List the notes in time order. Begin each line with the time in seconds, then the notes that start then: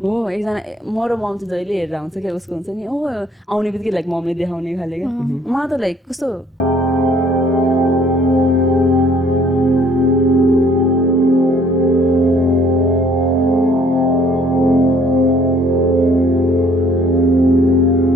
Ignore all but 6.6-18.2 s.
Already playing: F2 C3 C4 G#4 G5
11.65 F2 C3
15.04 F5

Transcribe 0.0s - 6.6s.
हो एकजना म र मम चाहिँ जहिले हेरेर हुन्छ क्या उसको हुन्छ नि ओ आउने बित्तिकै लाइक ममले देखाउने खाले क्या। मलाई त लाइक कस्तो